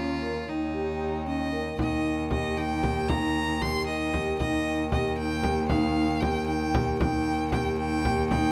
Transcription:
0.00 0.48 D#2 medium
0.00 0.17 C#4 medium
0.00 0.45 F4 medium
0.00 0.50 F4 medium
0.00 1.75 C#5 medium
0.00 0.44 A#5 medium
0.22 0.43 A#4 medium
0.48 1.76 D#2 medium
0.48 0.69 D#4 medium
0.48 1.27 D#4 medium
0.48 1.78 D#4 medium
0.48 1.78 G5 medium
0.74 1.15 G4 medium
1.26 1.47 C#4 medium
1.26 1.76 D#5 medium
1.52 1.73 A#4 medium
1.78 4.39 D#2 medium
1.78 2.20 D#4 medium
1.78 8.51 D#4 medium
1.78 8.51 A#4 medium
1.78 2.28 D#5 medium
1.78 8.51 G5 medium
1.78 frame drum medium
2.31 2.51 G4 medium
2.31 2.59 D#5 medium
2.31 frame drum medium
2.57 2.78 D#4 medium
2.57 3.11 G5 medium
2.83 3.03 G4 medium
2.83 frame drum medium
3.09 3.50 D#4 medium
3.09 3.63 A#5 loud
3.09 frame drum medium
3.61 3.82 G4 medium
3.61 3.86 C6 loud
3.61 frame drum medium
3.87 4.08 D#4 medium
3.87 4.36 D#5 medium
4.13 4.34 G4 medium
4.13 frame drum medium
4.39 7.00 D#2 medium
4.39 4.81 D#4 medium
4.39 4.88 D#5 medium
4.39 frame drum medium
4.92 5.12 G4 medium
4.92 5.16 D#5 medium
4.92 frame drum medium
5.18 5.38 D#4 medium
5.18 5.66 G5 medium
5.43 5.64 G4 medium
5.43 frame drum medium
5.69 6.11 D#4 medium
5.69 6.22 F5 medium
5.69 frame drum medium
5.96 frame drum soft
6.21 6.42 G4 medium
6.21 6.46 G5 medium
6.21 frame drum medium
6.47 6.68 D#4 medium
6.47 6.96 G5 medium
6.47 frame drum soft
6.74 6.95 G4 medium
6.74 frame drum medium
6.99 8.51 D#2 medium
6.99 7.41 D#4 medium
6.99 7.48 G5 medium
6.99 frame drum medium
7.52 7.73 G4 medium
7.52 7.77 G5 medium
7.52 frame drum medium
7.78 7.99 D#4 medium
7.78 8.27 G5 medium
8.04 8.25 G4 medium
8.04 frame drum medium
8.30 8.51 D#4 medium
8.30 8.51 G5 medium
8.30 frame drum medium

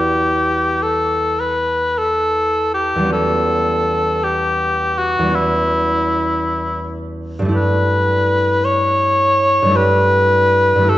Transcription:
0.00 2.94 E2 soft
0.00 2.98 G3 soft
0.00 3.01 B3 soft
0.00 3.50 E4 soft
0.00 3.07 F#4 soft
0.00 0.84 G4 medium
0.82 1.41 A4 soft
1.40 2.00 B4 medium
1.98 2.73 A4 soft
2.74 3.11 G4 medium
2.96 5.18 E2 soft
2.96 5.21 G3 soft
3.02 5.24 B3 soft
3.02 5.28 C#4 soft
3.08 5.30 F#4 soft
3.12 4.25 A4 medium
4.23 5.00 G4 medium
4.98 5.36 F#4 medium
5.19 7.51 E2 soft
5.19 7.41 G3 soft
5.25 9.15 B3 soft
5.25 7.56 C#4 soft
5.31 7.00 E4 soft
5.31 7.58 F#4 soft
7.39 9.61 G2 soft
7.39 9.64 G3 soft
7.45 9.67 A3 soft
7.45 9.70 E4 soft
7.51 9.73 G4 soft
7.51 8.66 B4 medium
8.64 9.78 C#5 medium
9.62 10.74 G2 soft
9.62 10.77 G3 soft
9.68 10.80 A3 soft
9.68 10.83 E4 soft
9.74 10.87 G4 soft
9.74 10.91 B4 medium
10.75 10.98 G2 soft
10.75 10.98 G3 soft
10.81 10.98 A3 soft
10.81 10.98 E4 soft
10.88 10.98 G4 soft
10.88 10.98 A4 medium

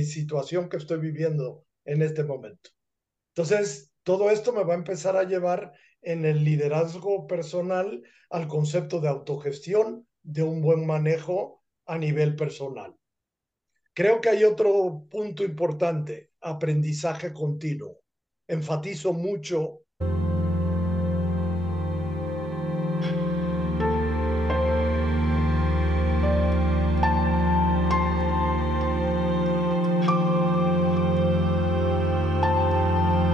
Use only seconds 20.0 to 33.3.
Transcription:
20.00 22.73 F2 medium
20.00 33.33 D#3 medium
20.00 33.33 F3 medium
20.00 22.78 A3 medium
20.00 33.33 G4 medium
20.00 33.33 C5 medium
22.79 29.74 D#2 medium
23.17 29.79 A#3 medium
23.80 26.93 A4 medium
24.50 26.46 C5 medium
26.23 29.42 D5 soft
27.03 28.14 A5 medium
27.91 31.11 C6 medium
29.79 33.33 F2 medium
29.79 33.33 C6 medium
30.02 33.33 A3 medium
30.08 32.67 D6 medium
32.43 33.33 A5 medium

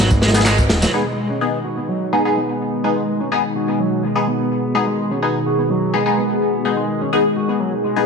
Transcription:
0.00 0.71 G#1 medium
0.00 0.89 B2 medium
0.00 0.90 D#3 medium
0.00 0.89 G#3 medium
0.00 0.92 B3 medium
0.10 kick loud
0.10 tambourine soft
0.22 0.29 G#3 medium
0.22 snare medium
0.22 ride medium
0.28 snare medium
0.28 ride medium
0.34 0.44 B3 medium
0.34 0.44 D#4 medium
0.34 0.44 G#4 loud
0.34 snare medium
0.34 ride medium
0.34 tambourine medium
0.40 snare medium
0.40 ride medium
0.45 0.57 G#3 medium
0.45 snare loud
0.45 clap loud
0.45 ride medium
0.45 tambourine medium
0.58 kick medium
0.58 tambourine soft
0.69 0.86 D#1 loud
0.69 snare loud
0.69 ride medium
0.82 0.92 F#3 medium
0.82 snare loud
0.82 ride medium
0.82 tambourine medium
0.93 8.05 B2 medium
0.93 8.05 D#3 medium
0.93 1.04 G#3 medium
0.93 8.05 G#3 medium
0.93 1.04 B3 medium
0.93 1.04 D#4 medium
0.93 4.73 D#4 medium
0.93 1.04 G#4 loud
1.05 1.28 G#3 medium
1.29 1.36 C#4 medium
1.41 1.58 B3 medium
1.41 1.58 D#4 medium
1.41 1.58 G#4 medium
1.64 1.76 F#4 medium
1.77 1.87 B3 medium
1.88 2.11 F#3 medium
2.12 2.35 G#3 medium
2.12 2.22 B3 medium
2.12 2.22 D#4 medium
2.12 2.22 G#4 medium
2.25 2.41 B3 medium
2.25 2.41 D#4 medium
2.25 2.41 G#4 medium
2.36 2.83 B3 medium
2.84 2.95 G#3 medium
2.84 3.01 B3 medium
2.84 3.01 D#4 medium
2.84 3.01 G#4 medium
2.96 3.19 G#3 medium
3.20 3.26 C#4 medium
3.32 3.42 B3 loud
3.32 3.42 D#4 medium
3.32 3.42 G#4 loud
3.56 3.67 F#4 medium
3.68 3.78 B3 medium
3.80 4.02 F#3 medium
4.03 4.26 G#3 medium
4.15 4.25 B3 medium
4.15 4.25 D#4 medium
4.15 4.25 G#4 medium
4.27 4.74 B3 medium
4.75 4.86 G#3 medium
4.75 4.85 B3 medium
4.75 4.85 D#4 medium
4.75 8.05 G#4 medium
4.75 4.85 G#4 loud
4.87 5.10 G#3 medium
5.11 5.17 C#4 medium
5.22 5.39 B3 medium
5.22 5.39 D#4 medium
5.22 5.39 G#4 medium
5.46 5.57 F#4 medium
5.59 5.69 B3 medium
5.70 5.93 F#3 medium
5.94 6.17 G#3 medium
5.94 6.03 B3 medium
5.94 6.03 D#4 medium
5.94 6.03 G#4 medium
6.06 6.22 B3 medium
6.06 6.22 D#4 medium
6.06 6.22 G#4 medium
6.18 6.64 B3 medium
6.65 6.76 G#3 medium
6.65 6.81 B3 medium
6.65 6.81 D#4 medium
6.65 6.81 G#4 medium
6.78 7.00 G#3 medium
7.01 7.07 C#4 medium
7.13 7.23 B3 medium
7.13 7.23 D#4 medium
7.13 7.23 G#4 loud
7.37 7.47 F#4 medium
7.49 7.59 B3 medium
7.60 7.71 F#3 medium
7.84 7.96 G#3 medium
7.96 8.05 B3 medium
7.96 8.05 D#4 medium
7.96 8.05 G#4 medium

